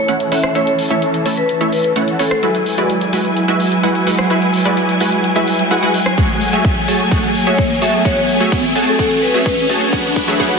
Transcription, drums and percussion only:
0.08 closed hi-hat medium
0.20 closed hi-hat soft
0.32 open hi-hat loud
0.44 cross-stick medium
0.44 closed hi-hat soft
0.55 closed hi-hat medium
0.67 closed hi-hat soft
0.79 open hi-hat loud
0.90 closed hi-hat soft
1.02 closed hi-hat medium
1.14 closed hi-hat soft
1.26 open hi-hat loud
1.37 closed hi-hat soft
1.49 closed hi-hat medium
1.61 closed hi-hat soft
1.72 open hi-hat loud
1.84 closed hi-hat soft
1.96 closed hi-hat medium
2.08 closed hi-hat soft
2.19 open hi-hat loud
2.31 cross-stick medium
2.31 closed hi-hat soft
2.43 closed hi-hat medium
2.55 closed hi-hat soft
2.66 open hi-hat loud
2.78 closed hi-hat soft
2.90 closed hi-hat medium
3.01 closed hi-hat soft
3.13 open hi-hat loud
3.25 closed hi-hat soft
3.37 closed hi-hat medium
3.48 closed hi-hat soft
3.60 open hi-hat loud
3.72 closed hi-hat soft
3.83 closed hi-hat medium
3.95 closed hi-hat soft
4.07 open hi-hat loud
4.19 cross-stick medium
4.19 closed hi-hat soft
4.30 closed hi-hat medium
4.42 closed hi-hat soft
4.54 open hi-hat loud
4.65 closed hi-hat soft
4.77 closed hi-hat medium
4.89 closed hi-hat soft
5.00 open hi-hat loud
5.12 closed hi-hat soft
5.24 closed hi-hat medium
5.36 closed hi-hat soft
5.47 open hi-hat loud
5.59 closed hi-hat soft
5.71 closed hi-hat medium
5.83 closed hi-hat soft
5.94 open hi-hat loud
6.06 cross-stick medium
6.18 kick loud
6.18 closed hi-hat medium
6.29 closed hi-hat soft
6.41 open hi-hat loud
6.53 closed hi-hat soft
6.65 kick loud
6.65 closed hi-hat medium
6.76 closed hi-hat soft
6.88 open hi-hat loud
7.00 closed hi-hat soft
7.12 kick loud
7.12 closed hi-hat medium
7.23 closed hi-hat soft
7.35 open hi-hat loud
7.47 closed hi-hat soft
7.58 kick loud
7.58 closed hi-hat medium
7.70 closed hi-hat soft
7.82 open hi-hat loud
7.93 closed hi-hat soft
8.05 kick loud
8.05 closed hi-hat medium
8.17 closed hi-hat soft
8.29 open hi-hat loud
8.40 closed hi-hat soft
8.52 kick loud
8.52 closed hi-hat medium
8.64 closed hi-hat soft
8.76 open hi-hat loud
8.87 closed hi-hat soft
8.99 kick loud
8.99 closed hi-hat medium
9.11 closed hi-hat soft
9.23 open hi-hat loud
9.34 closed hi-hat soft
9.46 kick loud
9.46 closed hi-hat medium
9.58 closed hi-hat soft
9.69 open hi-hat loud
9.81 closed hi-hat soft
9.93 kick loud
9.93 closed hi-hat medium
10.05 closed hi-hat soft
10.16 kick loud
10.16 open hi-hat loud
10.28 closed hi-hat soft
10.40 kick loud
10.40 closed hi-hat medium
10.51 closed hi-hat soft

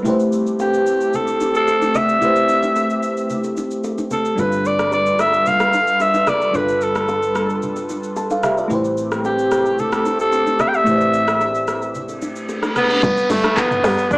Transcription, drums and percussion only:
0.05 low conga medium
0.05 shaker medium
0.20 shaker medium
0.33 shaker medium
0.47 shaker medium
0.60 high bongo medium
0.60 shaker medium
0.74 shaker soft
0.87 shaker loud
1.01 shaker soft
1.14 low conga medium
1.14 shaker medium
1.28 high bongo soft
1.28 shaker medium
1.41 low bongo medium
1.41 shaker medium
1.55 shaker medium
1.68 high bongo medium
1.68 shaker medium
1.82 low bongo medium
1.82 shaker soft
1.95 high bongo medium
1.95 low conga medium
1.95 shaker medium
2.09 shaker soft
2.21 low conga medium
2.21 shaker medium
2.36 shaker medium
2.49 low bongo soft
2.49 shaker medium
2.63 low bongo medium
2.63 shaker medium
2.76 high bongo medium
2.76 shaker medium
2.90 shaker soft
3.03 shaker medium
3.17 shaker soft
3.30 low conga medium
3.30 shaker medium
3.44 high bongo soft
3.44 shaker medium
3.57 low bongo medium
3.57 shaker medium
3.71 shaker medium
3.84 high bongo medium
3.84 shaker medium
3.98 low bongo medium
3.98 shaker medium
4.11 high bongo soft
4.11 low conga medium
4.11 shaker medium
4.25 shaker soft
4.38 low conga medium
4.38 shaker medium
4.52 shaker soft
4.65 shaker medium
4.79 cross-stick medium
4.79 shaker medium
4.92 high bongo medium
4.92 shaker medium
5.06 shaker soft
5.19 cross-stick medium
5.19 shaker medium
5.33 shaker soft
5.46 low conga medium
5.46 shaker medium
5.60 cross-stick medium
5.60 high bongo soft
5.60 shaker medium
5.73 low bongo medium
5.73 shaker medium
5.87 shaker medium
6.00 high bongo medium
6.00 shaker medium
6.14 low bongo medium
6.14 shaker medium
6.27 cross-stick medium
6.27 high bongo soft
6.27 low conga medium
6.27 shaker medium
6.41 shaker soft
6.54 low conga medium
6.54 shaker medium
6.68 shaker medium
6.81 shaker medium
6.96 cross-stick medium
6.96 shaker medium
7.08 high bongo medium
7.08 shaker medium
7.23 shaker soft
7.35 cross-stick medium
7.35 shaker medium
7.50 shaker soft
7.62 low conga medium
7.62 shaker medium
7.76 high bongo soft
7.76 shaker medium
7.89 low bongo medium
7.89 shaker medium
8.03 shaker medium
8.16 high bongo medium
8.16 shaker medium
8.30 low bongo medium
8.30 shaker medium
8.43 cross-stick loud
8.43 high bongo soft
8.43 low conga medium
8.43 shaker medium
8.58 shaker medium
8.70 low conga medium
8.70 shaker medium
8.85 shaker medium
8.98 shaker medium
9.12 cross-stick medium
9.12 shaker medium
9.24 high bongo medium
9.24 shaker medium
9.39 shaker soft
9.52 cross-stick medium
9.52 shaker medium
9.66 shaker soft
9.79 low conga medium
9.79 shaker medium
9.93 cross-stick loud
9.93 high bongo soft
9.93 shaker medium
10.06 low bongo medium
10.06 shaker medium
10.20 shaker medium
10.33 high bongo medium
10.33 shaker medium
10.47 low bongo medium
10.47 shaker medium
10.59 cross-stick medium
10.59 high bongo soft
10.59 low conga medium
10.59 shaker medium
10.74 shaker soft
10.86 low conga medium
10.86 shaker medium
11.01 shaker medium
11.14 shaker medium
11.28 cross-stick loud
11.28 shaker medium
11.41 high bongo medium
11.41 shaker medium
11.55 shaker medium
11.68 cross-stick medium
11.68 shaker medium
11.82 shaker soft
11.95 low conga medium
11.95 shaker medium
12.09 high bongo soft
12.09 shaker medium
12.22 low bongo medium
12.22 shaker medium
12.36 shaker medium
12.49 high bongo medium
12.49 shaker medium
12.63 cross-stick medium
12.63 low bongo medium
12.63 shaker medium
12.76 cross-stick loud
12.76 high bongo soft
12.76 low conga medium
12.76 shaker medium
12.90 shaker soft
13.02 kick loud
13.02 low conga medium
13.02 shaker medium
13.17 shaker medium
13.30 open hi-hat soft
13.30 low bongo soft
13.30 shaker medium
13.44 cross-stick loud
13.44 low bongo medium
13.44 shaker medium
13.57 kick medium
13.57 clap medium
13.57 high bongo medium
13.57 shaker medium
13.71 mid tom loud
13.71 shaker medium
13.84 cross-stick loud
13.84 open hi-hat medium
13.84 shaker loud
13.98 shaker medium
14.11 kick loud
14.11 low conga medium
14.11 shaker medium

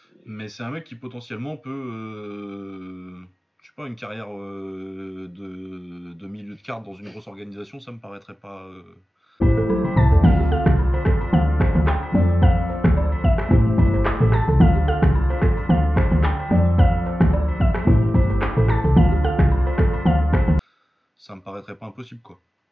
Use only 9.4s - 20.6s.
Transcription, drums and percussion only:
9.42 kick medium
9.42 high agogo medium
9.42 shaker medium
9.57 shaker medium
9.69 high tom medium
9.69 low woodblock medium
9.69 shaker medium
9.84 mid tom medium
9.84 high agogo medium
9.96 mid tom medium
9.96 shaker soft
10.10 floor tom medium
10.10 shaker medium
10.24 kick loud
10.24 crash loud
10.24 high agogo medium
10.24 shaker medium
10.51 shaker medium
10.66 finger snap medium
10.66 kick medium
10.66 cross-stick loud
10.66 shaker medium
10.78 low woodblock medium
10.78 shaker medium
10.94 high agogo medium
11.05 finger snap medium
11.05 kick medium
11.05 cross-stick loud
11.05 shaker medium
11.21 high agogo medium
11.21 shaker medium
11.33 shaker medium
11.60 finger snap medium
11.60 kick medium
11.60 cross-stick loud
11.60 high agogo medium
11.60 shaker medium
11.75 shaker medium
11.87 finger snap medium
11.87 cross-stick loud
11.87 clap medium
11.87 low woodblock medium
11.87 shaker medium
12.03 high agogo medium
12.14 shaker soft
12.29 shaker medium
12.42 kick loud
12.42 high agogo medium
12.42 shaker medium
12.69 shaker medium
12.84 finger snap medium
12.84 kick medium
12.84 cross-stick loud
12.84 shaker medium
12.96 low woodblock medium
12.96 shaker medium
13.12 high agogo medium
13.24 kick loud
13.24 shaker medium
13.38 finger snap medium
13.38 cross-stick medium
13.38 high agogo medium
13.38 shaker medium
13.51 kick loud
13.51 shaker medium
13.78 kick loud
13.78 high agogo medium
13.78 shaker medium
13.93 shaker medium
14.05 finger snap medium
14.05 cross-stick loud
14.05 clap loud
14.05 low woodblock medium
14.05 shaker medium
14.21 high agogo medium
14.32 finger snap medium
14.32 cross-stick medium
14.32 shaker medium
14.47 shaker medium
14.60 kick loud
14.60 high agogo medium
14.60 shaker medium
14.87 shaker medium
15.02 finger snap medium
15.02 kick medium
15.02 cross-stick loud
15.02 shaker medium
15.14 low woodblock medium
15.14 shaker medium
15.30 high agogo medium
15.42 finger snap medium
15.42 kick medium
15.42 cross-stick medium
15.42 shaker medium
15.57 high agogo medium
15.57 shaker medium
15.69 shaker medium
15.96 finger snap medium
15.96 kick medium
15.96 cross-stick loud
15.96 high agogo medium
15.96 shaker medium
16.11 shaker medium
16.23 finger snap medium
16.23 cross-stick medium
16.23 clap loud
16.23 low woodblock medium
16.23 shaker medium
16.39 high agogo medium
16.51 shaker soft
16.65 shaker medium
16.78 kick loud
16.78 high agogo medium
16.78 shaker medium
17.05 shaker medium
17.20 finger snap medium
17.20 kick loud
17.20 cross-stick loud
17.20 shaker medium
17.32 low woodblock medium
17.32 shaker medium
17.48 high agogo medium
17.60 kick medium
17.60 shaker medium
17.74 finger snap medium
17.74 cross-stick loud
17.74 high agogo medium
17.74 shaker medium
17.87 kick loud
17.87 shaker medium
18.14 kick medium
18.14 high agogo medium
18.14 shaker medium
18.29 shaker medium
18.42 finger snap medium
18.42 cross-stick medium
18.42 clap loud
18.42 low woodblock medium
18.42 shaker medium
18.57 high agogo medium
18.68 finger snap medium
18.68 cross-stick medium
18.68 shaker soft
18.83 shaker medium
18.96 kick loud
18.96 high agogo medium
18.96 shaker medium
19.24 shaker medium
19.39 finger snap medium
19.39 kick loud
19.39 cross-stick loud
19.39 shaker medium
19.50 low woodblock medium
19.50 shaker medium
19.67 high agogo medium
19.78 finger snap medium
19.78 kick medium
19.78 cross-stick loud
19.78 shaker medium
19.93 high agogo medium
19.93 shaker medium
20.06 shaker medium
20.33 finger snap medium
20.33 kick medium
20.33 cross-stick loud
20.33 high agogo medium
20.33 shaker medium
20.48 shaker medium

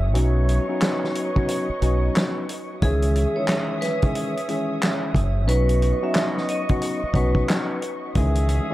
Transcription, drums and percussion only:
0.15 closed hi-hat medium
0.49 closed hi-hat medium
0.81 snare loud
0.81 clap medium
0.81 closed hi-hat medium
1.04 snare soft
1.15 closed hi-hat medium
1.36 kick loud
1.48 closed hi-hat loud
1.82 closed hi-hat medium
2.15 snare loud
2.15 clap medium
2.15 closed hi-hat medium
2.49 closed hi-hat medium
2.82 kick loud
2.82 closed hi-hat medium
3.02 closed hi-hat medium
3.15 closed hi-hat medium
3.47 snare loud
3.47 clap medium
3.47 closed hi-hat medium
3.82 snare soft
3.82 closed hi-hat medium
4.02 kick loud
4.02 closed hi-hat soft
4.15 closed hi-hat loud
4.37 closed hi-hat medium
4.49 closed hi-hat medium
4.82 snare loud
4.82 clap medium
4.82 closed hi-hat medium
5.15 kick loud
5.15 closed hi-hat medium
5.48 closed hi-hat medium
5.69 closed hi-hat medium
5.82 closed hi-hat medium
6.14 snare loud
6.14 clap medium
6.14 closed hi-hat medium
6.37 snare soft
6.48 closed hi-hat medium
6.69 kick loud
6.69 closed hi-hat soft
6.82 closed hi-hat loud
7.14 kick loud
7.14 closed hi-hat medium
7.35 kick loud
7.48 snare loud
7.48 clap medium
7.48 closed hi-hat medium
7.82 closed hi-hat medium
8.15 kick loud
8.15 closed hi-hat medium
8.35 closed hi-hat medium
8.49 closed hi-hat medium

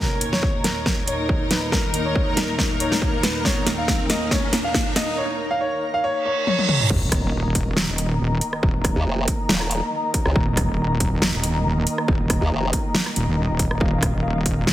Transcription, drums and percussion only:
0.21 closed hi-hat medium
0.33 snare soft
0.43 kick loud
0.64 snare soft
0.64 closed hi-hat medium
0.86 kick medium
0.86 snare soft
1.07 closed hi-hat medium
1.29 kick medium
1.51 snare medium
1.51 closed hi-hat medium
1.72 kick loud
1.72 snare medium
1.94 closed hi-hat medium
2.15 kick loud
2.37 snare medium
2.37 closed hi-hat medium
2.59 kick medium
2.59 snare medium
2.80 closed hi-hat medium
2.92 snare medium
3.02 kick medium
3.23 snare medium
3.23 closed hi-hat medium
3.45 kick loud
3.45 snare medium
3.67 snare medium
3.67 closed hi-hat medium
3.88 kick loud
3.88 snare medium
4.10 snare medium
4.10 closed hi-hat medium
4.31 kick medium
4.31 snare medium
4.53 snare medium
4.53 closed hi-hat medium
4.74 kick medium
4.74 snare medium
4.96 snare medium
4.96 closed hi-hat medium
6.47 high tom medium
6.59 high tom medium
6.69 mid tom medium
6.80 mid tom medium
6.90 kick loud
6.90 crash loud
7.12 kick loud
7.12 cross-stick medium
7.12 closed hi-hat medium
7.55 kick medium
7.55 closed hi-hat medium
7.77 snare loud
7.98 closed hi-hat medium
8.41 closed hi-hat medium
8.53 cross-stick soft
8.63 kick loud
8.84 kick loud
8.84 cross-stick medium
8.84 closed hi-hat medium
9.28 kick medium
9.28 closed hi-hat medium
9.49 snare loud
9.61 cross-stick medium
9.71 closed hi-hat medium
10.14 kick medium
10.14 closed hi-hat medium
10.26 cross-stick soft
10.36 kick loud
10.57 kick loud
10.57 cross-stick medium
10.57 closed hi-hat medium
11.00 kick medium
11.00 closed hi-hat medium
11.22 snare loud
11.43 closed hi-hat medium
11.87 closed hi-hat medium
11.98 cross-stick medium
12.08 kick loud
12.30 kick loud
12.30 cross-stick medium
12.30 closed hi-hat medium
12.73 kick medium
12.73 closed hi-hat medium
12.95 snare loud
13.06 cross-stick medium
13.16 closed hi-hat medium
13.59 kick medium
13.59 closed hi-hat medium
13.71 cross-stick soft
13.81 kick loud
14.02 kick loud
14.02 cross-stick medium
14.02 closed hi-hat medium
14.46 kick medium
14.46 closed hi-hat medium
14.67 snare loud

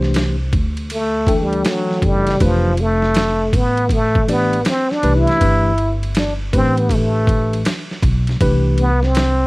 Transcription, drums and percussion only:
0.02 snare soft
0.14 snare loud
0.14 hi-hat pedal soft
0.14 ride medium
0.53 kick loud
0.53 ride medium
0.77 ride soft
0.90 ride medium
1.27 kick medium
1.27 ride medium
1.53 ride soft
1.65 snare loud
1.65 hi-hat pedal medium
1.65 ride medium
1.91 snare soft
2.02 kick medium
2.02 ride medium
2.27 snare soft
2.27 ride soft
2.40 kick loud
2.40 ride medium
2.77 ride soft
3.02 snare soft
3.15 snare loud
3.15 hi-hat pedal soft
3.15 ride medium
3.53 kick loud
3.53 ride medium
3.77 ride soft
3.89 kick medium
3.89 ride medium
4.15 kick medium
4.28 ride medium
4.53 ride soft
4.65 snare loud
4.65 hi-hat pedal medium
4.65 ride medium
4.91 snare soft
5.03 ride medium
5.27 snare soft
5.27 ride soft
5.41 kick medium
5.41 ride medium
5.78 ride medium
6.03 ride soft
6.15 snare loud
6.15 hi-hat pedal medium
6.15 ride medium
6.53 kick loud
6.53 ride medium
6.78 ride soft
6.89 kick medium
6.89 ride medium
7.27 kick medium
7.27 ride medium
7.53 ride soft
7.65 snare loud
7.65 hi-hat pedal medium
7.65 ride medium
7.91 snare soft
8.02 kick medium
8.02 ride medium
8.27 snare soft
8.27 ride soft
8.41 kick loud
8.41 ride medium
8.78 ride medium
9.03 snare soft
9.15 snare loud
9.15 hi-hat pedal soft
9.15 ride medium

